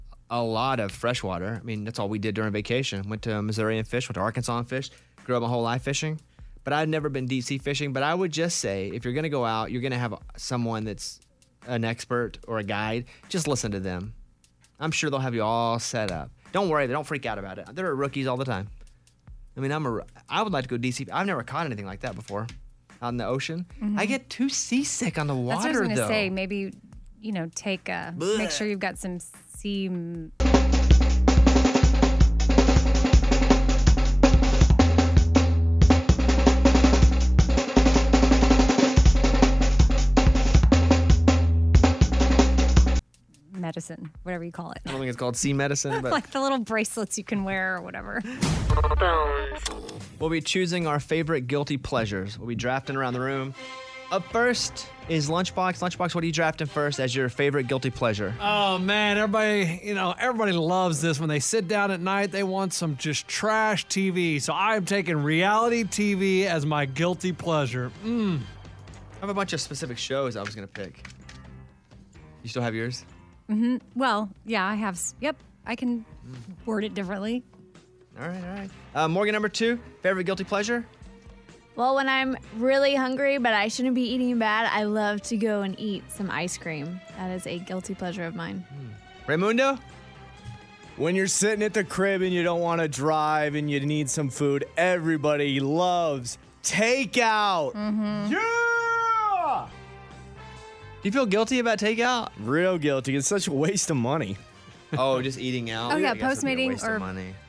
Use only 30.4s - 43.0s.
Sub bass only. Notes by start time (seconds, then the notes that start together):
Already playing: B1
31.83 A1
33.13 F#1
34.80 E2
36.09 B1
37.76 A1
38.50 G1
39.06 F#1
40.73 E2
42.02 B1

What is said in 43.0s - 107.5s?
medicine, whatever you call it. I don't think it's called sea medicine, but like the little bracelets you can wear or whatever. We'll be choosing our favorite guilty pleasures. We'll be drafting around the room. Up first is Lunchbox. Lunchbox, what are you drafting first as your favorite guilty pleasure? Oh man, everybody, you know, everybody loves this. When they sit down at night, they want some just trash TV. So I'm taking reality TV as my guilty pleasure. Mm. I have a bunch of specific shows I was going to pick. You still have yours? Mm-hmm. Well, yeah, I have. Yep, I can word it differently. All right, all right. Uh, Morgan, number two, favorite guilty pleasure? Well, when I'm really hungry, but I shouldn't be eating bad, I love to go and eat some ice cream. That is a guilty pleasure of mine. Raymundo? When you're sitting at the crib and you don't want to drive and you need some food, everybody loves takeout. Mm-hmm. Yeah! Do you feel guilty about takeout? Real guilty. It's such a waste of money. Oh, just eating out. Oh yeah, I guess it'd be a postmating waste of or money.